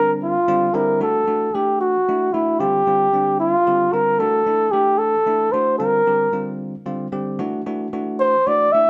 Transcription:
Already playing: D3 G3 C4 D4 A#4
0.23 F4
0.48 D3 G3 C4 F4
0.74 D3 G3 C4 E4 A#4
1.00 E3 A3 D4 F#4 A4
1.28 E3 A3 D4 F#4
1.55 E3 A3 D4 G4 A4
1.81 F#4
2.08 E3 A3 D4 E4
2.33 E3 A3 D4 E4 F#4
2.60 D3 G3 C4 F4 G4
2.87 D3 G3 C4 F4
3.13 D3 G3 C4 D4
3.40 F4
3.67 D3 G3 C4 G4
3.93 D3 G3 C4 F4 A#4
4.19 E3 A3 D4 F#4 A4
4.46 E3 A3 D4 E4
4.72 E3 A3 D4 G4 A4
4.98 A4
5.26 E3 A3 D4 E4
5.52 E3 A3 D4 F#4 C5
5.79 D3 G3 C4 F4 A#4
6.07 D3 G3 C4 G4
6.33 D3 G3 C4 F4
6.86 D3 G3 C4 F4
7.12 D3 G3 C4 G4
7.39 E3 A3 D4 F#4
7.66 E3 A3 D4 F#4
7.93 E3 A3 D4 F#4
8.20 C5
8.47 E3 A3 D4 F#4 D5
8.72 E3 A3 D4 E4 E5

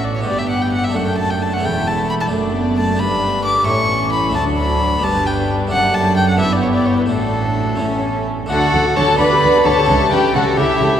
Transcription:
Already playing: A1 A2 B3 C#4 D4 F#4
0.04 D5
0.16 C#5
0.21 G2 B3 D4 G4
0.25 G1 G2 B3 G4 D5
0.39 E5
0.49 F#5
0.61 G5
0.73 F#5
0.84 E5
0.89 F#1 A3 D4 A4
0.94 F#2 A3 D4 F#5
1.07 G5
1.18 A5
1.30 G5
1.42 A5
1.53 A3 F#5
1.58 E2 C#4 A4
1.63 E1 E2 E4 G5
1.87 A5
2.10 B5
2.21 A5
2.26 A3 D4 A4
2.30 F#1 F#2 A3 D4 D5
2.54 B3
2.77 A3 A5
2.95 G1 D4 G4 B5
3.00 G2 G3 B4
3.45 D6
3.63 A1 A2 A3 E4 G4 A4 C#6
3.68 A2 E3 C#4
4.12 B5
4.30 A3 D4 F#4
4.34 D2 F#3 D4 A4 A5
4.58 B5
4.99 B3 D4 G4 B4
5.03 G1 G2 G3 D4 A5
5.26 G5
5.67 A3 D4 A4
5.72 F#1 F#2 D4 F#5
5.94 A5
6.17 G5
6.29 F#5
6.37 G1 G2 B3 E4 G4 E5
6.42 G2 E4
6.53 D5
6.62 C#5
6.75 D5
6.86 C#5
6.97 B4
7.06 A1 A3 D4 E4 F#4 A4
7.10 A2 D4
7.76 A2 A3 C#4 E4
7.80 A1 A2 C#4 E4
8.46 D2 D3 A3 D4 F#4 F#5
8.51 A4
8.63 F#4
8.73 D2 D3 A4
8.86 F#4
8.96 D2 D3 A4 C#5 A5
9.08 F#4
9.14 B3 D4 G4
9.19 D2 D3 B4 D5 B5
9.32 G4
9.42 D2 D3 B4
9.56 G4
9.65 D2 D3 A4 B4 C#5 A5
9.79 G4
9.83 A3 E4 G4
9.88 C#2 C#3 A4
10.02 G4
10.11 C#2 C#3 G4 A4 B4 G5
10.25 G4
10.34 C#2 C#3 F#4 A4 F#5
10.47 G4
10.57 C#2 C#3 E4 G4 A4 E5
10.70 G4
10.80 C#2 C#3 A4
10.93 G4

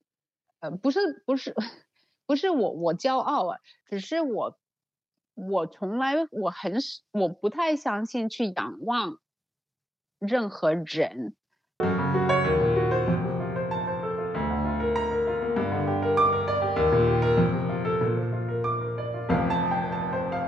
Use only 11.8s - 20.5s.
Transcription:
11.83 F#2
11.98 C#3
12.14 F#4
12.29 C#5
12.44 D#2
12.60 A#2
12.76 F#4
12.91 C5
13.08 F2
13.24 C3
13.40 F4
13.56 C5
13.71 A5
13.87 C5
14.03 A4
14.18 F4
14.34 D2
14.50 D3
14.65 F4
14.80 A#4
14.96 A#5
15.11 A#4
15.27 F4
15.42 A#3
15.56 G2
15.72 D3
15.87 G4
16.02 A#4
16.17 D6
16.32 A#4
16.48 D5
16.62 G4
16.76 D#2
16.92 A#2
17.07 G4
17.22 A#4
17.37 F2
17.53 C3
17.69 F4
17.85 A4
18.01 A#2
18.17 F3
18.33 F4
18.48 A#4
18.64 D6
18.81 A#4
18.98 D5
19.14 F4
19.29 F1 F2 F5
19.50 A5
19.71 G5
19.92 A5
20.13 C5
20.32 F5

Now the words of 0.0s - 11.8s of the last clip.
呃不是不是不是我我骄傲啊，只是我我从来我很我不太相信去仰望任何人。